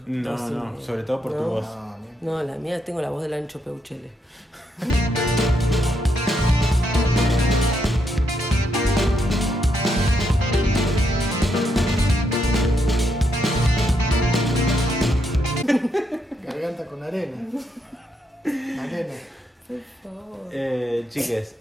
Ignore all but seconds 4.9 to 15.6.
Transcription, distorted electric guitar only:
\new Staff \with { instrumentName = "Distorted electric guitar" } { \time 4/4 \key bes \lydian \tempo 4 = 134 bes16 r16 d'8 d'16 r4. bes8. d'16 a'16 | r16 a16 e'16 bes16 f'16 r16 bes8. a16 r4 f'16 f'16 | g16 r16 bes8 bes16 r4. g8. bes16 f'16 | r16 f16 c'16 g16 d'16 r16 g8. f16 r4 d'16 d'16 |
bes16 r16 d'8 d'16 r4. bes8. d'16 a'16 | r16 a16 e'16 bes16 bes16 r16 bes8. a16 r4 f'16 f'16 | }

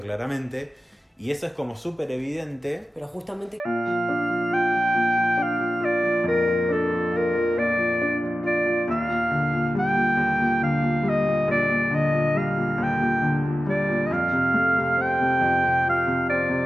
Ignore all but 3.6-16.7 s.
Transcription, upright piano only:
\new Staff \with { instrumentName = "Upright piano" } { \clef bass \time 6/8 \key bes \major \tempo 4. = 46 bes,16 f16 d'16 f16 f'16 f16 bes,16 f16 d'16 f16 f'16 f16 | f,16 f16 d'16 f16 f'16 f16 bes,16 f16 d'16 f16 f'16 f16 | ees,16 bes,16 d16 bes,16 g16 bes,16 ees,16 bes,16 d16 bes,16 g16 bes,16 | bes,,16 bes,16 d16 bes,16 g16 bes,16 ees,16 bes,16 d16 bes,16 g16 bes,16 |
f,16 c16 a16 c16 c'16 c16 f,16 c16 f16 c16 c'16 c16 | }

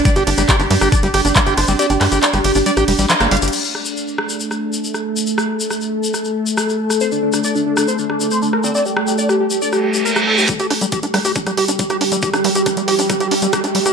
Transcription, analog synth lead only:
\new Staff \with { instrumentName = "Analog synth lead" } { \time 4/4 \key c \dorian \tempo 4 = 138 << { d''8 r8 d''8 r8 d''8 r8 d''8 c''8 | d''8 r8 d''8 r8 d''8 r8 ees''8 f''8 | r1 | r1 |
c''8 r8 d''8 r8 c''8 r8 c''8 bes'8 | d''8 r8 d''8 r8 d''8 r8 bes'8 a'8 | r1 | r1 | } \\ { r16 g'16 g'16 g'16 r16 g'16 g'16 g'16 r16 g'16 g'16 g'16 r16 g'16 r16 g'16 | r16 g'16 g'16 g'16 r16 g'16 g'16 g'16 r16 g'16 g'16 g'16 r16 g'16 r16 g'16 | r1 | r1 |
r16 d'16 d'16 d'16 r16 d'16 d'16 d'16 r16 d'16 d'16 d'16 r16 d'16 r16 d'16 | r16 g'16 g'16 g'16 r16 g'16 g'16 g'16 r16 g'16 g'16 g'16 r16 g'16 r16 g'16 | r1 | r1 | } >> }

